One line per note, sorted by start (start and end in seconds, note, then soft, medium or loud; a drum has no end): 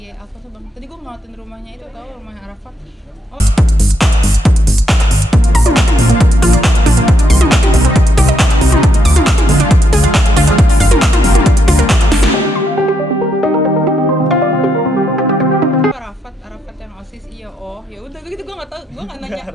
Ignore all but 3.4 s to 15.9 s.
3.40 3.50 G#1 loud
3.47 closed hi-hat medium
3.58 kick loud
3.58 closed hi-hat medium
3.69 closed hi-hat medium
3.80 3.94 G#1 loud
3.80 open hi-hat loud
3.91 closed hi-hat medium
4.01 kick loud
4.01 clap loud
4.01 closed hi-hat medium
4.12 closed hi-hat medium
4.23 4.38 G#1 loud
4.23 open hi-hat loud
4.34 closed hi-hat medium
4.45 kick loud
4.45 closed hi-hat medium
4.56 closed hi-hat medium
4.67 4.81 G#1 loud
4.67 open hi-hat loud
4.78 closed hi-hat medium
4.89 kick loud
4.89 clap loud
4.89 closed hi-hat medium
5.00 clap soft
5.00 closed hi-hat medium
5.11 5.25 G#1 medium
5.11 open hi-hat loud
5.22 closed hi-hat medium
5.33 5.48 D3 medium
5.33 5.48 F3 medium
5.33 5.48 A#3 medium
5.33 5.36 A#3 medium
5.33 5.48 F4 medium
5.33 kick loud
5.33 closed hi-hat medium
5.44 closed hi-hat medium
5.55 5.69 A#1 loud
5.55 5.58 A#5 loud
5.55 open hi-hat loud
5.66 5.81 D3 medium
5.66 5.81 F3 medium
5.66 5.81 A#3 medium
5.66 5.81 F4 medium
5.66 5.73 D5 medium
5.66 closed hi-hat medium
5.66 mid tom medium
5.77 kick loud
5.77 clap loud
5.77 closed hi-hat medium
5.88 6.03 D3 medium
5.88 6.03 F3 medium
5.88 6.03 A#3 medium
5.88 5.91 F4 loud
5.88 6.03 F4 medium
5.88 closed hi-hat medium
5.88 mid tom medium
5.99 6.13 A#1 loud
5.99 open hi-hat loud
6.09 6.25 D3 medium
6.09 6.25 F3 medium
6.09 6.15 A#3 medium
6.09 6.25 A#3 medium
6.09 6.25 F4 medium
6.09 closed hi-hat medium
6.20 kick loud
6.20 closed hi-hat medium
6.31 closed hi-hat medium
6.42 6.57 A#1 medium
6.42 6.58 D3 medium
6.42 6.58 F3 medium
6.42 6.58 A#3 medium
6.42 6.47 F4 loud
6.42 6.58 F4 medium
6.42 open hi-hat loud
6.53 6.61 D5 medium
6.53 closed hi-hat medium
6.64 6.80 D3 medium
6.64 6.80 F3 medium
6.64 6.80 A#3 medium
6.64 6.80 F4 medium
6.64 6.72 A#4 medium
6.64 kick loud
6.64 clap loud
6.64 closed hi-hat medium
6.75 closed hi-hat medium
6.86 7.00 A#1 medium
6.86 7.02 D3 medium
6.86 7.01 F3 medium
6.86 7.01 A#3 medium
6.86 6.91 D4 loud
6.86 7.01 F4 medium
6.86 open hi-hat loud
6.97 7.02 A#3 medium
6.97 closed hi-hat medium
7.08 7.23 C3 medium
7.08 7.23 D#3 medium
7.08 7.23 G3 medium
7.08 7.11 C4 medium
7.08 7.23 D#4 medium
7.08 kick loud
7.08 closed hi-hat medium
7.19 closed hi-hat medium
7.30 7.44 C2 loud
7.30 7.33 C6 loud
7.30 open hi-hat loud
7.41 7.56 C3 medium
7.41 7.56 D#3 medium
7.41 7.56 G3 medium
7.41 7.56 D#4 medium
7.41 7.49 D#5 medium
7.41 closed hi-hat medium
7.41 mid tom medium
7.52 kick loud
7.52 clap loud
7.52 closed hi-hat medium
7.63 7.78 C3 medium
7.63 7.78 D#3 medium
7.63 7.78 G3 medium
7.63 7.78 D#4 medium
7.63 7.66 G4 loud
7.63 closed hi-hat medium
7.63 mid tom medium
7.74 7.88 C2 loud
7.74 open hi-hat loud
7.85 8.00 C3 medium
7.85 8.00 D#3 medium
7.85 8.00 G3 medium
7.85 7.90 C4 medium
7.85 8.00 D#4 medium
7.85 closed hi-hat medium
7.96 kick loud
7.96 closed hi-hat medium
8.07 closed hi-hat medium
8.17 8.32 C2 medium
8.17 8.33 C3 medium
8.17 8.33 D#3 medium
8.17 8.33 G3 medium
8.17 8.33 D#4 medium
8.17 8.23 G4 loud
8.17 open hi-hat loud
8.28 8.36 D#5 medium
8.28 closed hi-hat medium
8.39 8.55 C3 medium
8.39 8.55 D#3 medium
8.39 8.55 G3 medium
8.39 8.55 D#4 medium
8.39 8.47 C5 medium
8.39 kick loud
8.39 clap loud
8.39 closed hi-hat medium
8.50 clap soft
8.50 closed hi-hat medium
8.61 8.76 C2 loud
8.61 8.77 C3 medium
8.61 8.77 D#3 medium
8.61 8.77 G3 medium
8.61 8.66 D#4 loud
8.61 8.77 D#4 medium
8.61 open hi-hat loud
8.72 8.77 C4 medium
8.72 closed hi-hat medium
8.72 mid tom medium
8.83 8.99 D3 medium
8.83 8.99 F3 medium
8.83 8.99 G#3 medium
8.83 8.86 D4 medium
8.83 8.99 F4 medium
8.83 kick loud
8.83 closed hi-hat medium
8.94 closed hi-hat medium
9.05 9.19 D2 loud
9.05 9.08 D6 loud
9.05 open hi-hat medium
9.16 9.31 D3 medium
9.16 9.31 F3 medium
9.16 9.31 G#3 medium
9.16 9.31 F4 medium
9.16 9.24 F5 medium
9.16 closed hi-hat medium
9.16 mid tom medium
9.27 kick loud
9.27 clap loud
9.27 closed hi-hat medium
9.38 9.53 D3 medium
9.38 9.53 F3 medium
9.38 9.53 G#3 medium
9.38 9.53 F4 medium
9.38 9.41 G#4 loud
9.38 closed hi-hat medium
9.38 mid tom medium
9.49 9.63 D2 loud
9.49 open hi-hat medium
9.60 9.75 D3 medium
9.60 9.75 F3 medium
9.60 9.75 G#3 medium
9.60 9.65 D4 medium
9.60 9.75 F4 medium
9.60 closed hi-hat medium
9.71 kick loud
9.71 closed hi-hat medium
9.82 closed hi-hat medium
9.93 10.07 D2 medium
9.93 10.08 D3 medium
9.93 10.08 F3 medium
9.93 10.08 G#3 medium
9.93 10.08 F4 medium
9.93 9.98 G#4 loud
9.93 open hi-hat loud
10.04 10.11 F5 medium
10.04 closed hi-hat medium
10.15 10.30 D3 medium
10.15 10.30 F3 medium
10.15 10.30 G#3 medium
10.15 10.30 F4 medium
10.15 10.22 D5 medium
10.15 kick loud
10.15 clap loud
10.15 closed hi-hat medium
10.26 closed hi-hat medium
10.36 10.51 D2 medium
10.36 10.52 D3 medium
10.36 10.52 F3 medium
10.36 10.52 G#3 medium
10.36 10.52 F4 medium
10.36 10.42 F4 loud
10.36 open hi-hat loud
10.47 10.53 D4 medium
10.47 closed hi-hat medium
10.58 10.74 D3 medium
10.58 10.74 G3 medium
10.58 10.61 A#3 medium
10.58 10.74 A#3 medium
10.58 10.74 F4 medium
10.58 kick loud
10.58 closed hi-hat medium
10.69 open hi-hat medium
10.80 10.95 G1 loud
10.80 10.83 F5 loud
10.80 open hi-hat loud
10.91 11.07 D3 medium
10.91 11.07 G3 medium
10.91 11.07 A#3 medium
10.91 11.07 F4 medium
10.91 10.99 A#4 medium
10.91 closed hi-hat medium
10.91 mid tom medium
11.02 kick loud
11.02 clap loud
11.02 closed hi-hat medium
11.13 11.29 D3 medium
11.13 11.28 G3 medium
11.13 11.28 A#3 medium
11.13 11.16 F4 loud
11.13 11.28 F4 medium
11.13 closed hi-hat medium
11.13 mid tom medium
11.24 11.38 G1 loud
11.24 open hi-hat medium
11.35 11.50 D3 medium
11.35 11.50 G3 medium
11.35 11.40 A#3 medium
11.35 11.50 A#3 medium
11.35 11.50 F4 medium
11.35 closed hi-hat medium
11.35 mid tom medium
11.46 kick loud
11.46 closed hi-hat medium
11.57 closed hi-hat medium
11.68 11.82 D2 loud
11.68 11.83 D3 medium
11.68 11.83 G3 medium
11.68 11.83 A#3 medium
11.68 11.73 F4 loud
11.68 11.83 F4 medium
11.68 open hi-hat loud
11.79 11.86 A#4 medium
11.79 closed hi-hat medium
11.90 12.05 D3 medium
11.90 12.05 G3 medium
11.90 12.05 A#3 medium
11.90 12.05 F4 medium
11.90 11.97 G4 medium
11.90 kick loud
11.90 clap loud
11.90 closed hi-hat medium
12.01 clap soft
12.01 closed hi-hat medium
12.12 12.26 G1 loud
12.12 12.27 D3 medium
12.12 12.27 G3 medium
12.12 12.27 A#3 medium
12.12 12.17 D4 loud
12.12 12.27 F4 medium
12.12 snare medium
12.12 open hi-hat loud
12.23 12.28 A#3 medium
12.23 snare loud
12.23 closed hi-hat medium
12.23 mid tom medium
12.34 12.49 D#3 medium
12.34 12.49 G3 medium
12.34 12.49 C4 medium
12.34 12.37 C4 medium
12.34 12.49 G4 medium
12.34 12.75 G4 medium
12.34 12.42 D#5 medium
12.45 12.53 G4 medium
12.55 12.64 G4 medium
12.55 12.59 C6 loud
12.66 12.82 D#3 medium
12.66 12.82 G3 medium
12.66 12.82 C4 medium
12.66 12.82 G4 medium
12.66 12.74 D#5 medium
12.66 12.75 F5 medium
12.77 12.86 G4 medium
12.77 13.34 G4 medium
12.88 13.04 D#3 medium
12.88 13.04 G3 medium
12.88 13.04 C4 medium
12.88 12.91 G4 loud
12.88 13.04 G4 medium
12.88 12.97 G4 medium
12.99 13.08 D5 medium
13.10 13.26 D#3 medium
13.10 13.26 G3 medium
13.10 13.26 C4 medium
13.10 13.15 C4 medium
13.10 13.26 G4 medium
13.10 13.19 G4 medium
13.21 13.29 A#4 medium
13.32 13.40 G4 medium
13.43 13.58 D#3 medium
13.43 13.58 G3 medium
13.43 13.58 C4 medium
13.43 14.22 D#4 medium
13.43 13.48 G4 medium
13.43 13.51 G4 medium
13.43 13.58 G4 medium
13.54 13.62 A#4 medium
13.54 13.62 D#5 medium
13.65 13.80 D#3 medium
13.65 13.80 G3 medium
13.65 13.80 C4 medium
13.65 13.80 G4 medium
13.65 13.73 G4 medium
13.65 13.73 C5 medium
13.76 13.84 A#4 medium
13.87 14.02 D#3 medium
13.87 14.02 G3 medium
13.87 14.02 C4 medium
13.87 13.92 D#4 loud
13.87 13.95 G4 medium
13.87 14.02 G4 medium
13.98 14.03 C4 medium
13.98 14.06 G4 medium
14.09 14.24 D#3 medium
14.09 14.24 G3 medium
14.09 14.12 C4 medium
14.09 14.24 C4 medium
14.09 14.24 F4 medium
14.09 14.17 C5 medium
14.20 14.28 C4 medium
14.31 14.39 C4 medium
14.31 15.75 F4 medium
14.31 14.34 C6 loud
14.42 14.57 D#3 medium
14.42 14.57 G3 medium
14.42 14.57 C4 medium
14.42 14.57 F4 medium
14.42 14.50 D5 medium
14.42 14.49 D#5 medium
14.53 14.61 C4 medium
14.63 14.79 D#3 medium
14.63 14.79 G3 medium
14.63 14.72 C4 medium
14.63 14.79 C4 medium
14.63 14.79 F4 medium
14.63 14.67 G4 medium
14.75 14.83 A#4 medium
14.85 15.01 D#3 medium
14.85 15.01 G3 medium
14.85 14.94 C4 medium
14.85 14.91 C4 medium
14.85 15.01 C4 medium
14.85 15.01 F4 medium
14.96 15.05 G4 medium
15.07 15.16 C4 medium
15.18 15.34 D#3 medium
15.18 15.34 G3 medium
15.18 15.34 C4 medium
15.18 15.27 C4 medium
15.18 15.34 F4 medium
15.18 15.23 G4 loud
15.29 15.38 G4 medium
15.29 15.37 D#5 medium
15.40 15.56 D#3 medium
15.40 15.56 G3 medium
15.40 15.48 C4 medium
15.40 15.56 C4 medium
15.40 15.56 F4 medium
15.40 15.48 C5 medium
15.51 15.59 G4 medium
15.62 15.77 D#3 medium
15.62 15.77 G3 medium
15.62 15.70 C4 medium
15.62 15.77 C4 medium
15.62 15.67 D#4 loud
15.62 15.77 F4 medium
15.73 15.81 C4 medium
15.73 15.78 C4 medium
15.84 15.92 D#3 medium
15.84 15.92 G#3 medium
15.84 15.87 C4 medium
15.84 15.92 C4 medium
15.84 15.92 G4 medium
15.84 15.92 G#4 medium
15.84 15.92 G5 medium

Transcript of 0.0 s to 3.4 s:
Alfonso bang. Tadi gue ngeliatin rumahnya itu tau rumahnya Arafat. Oh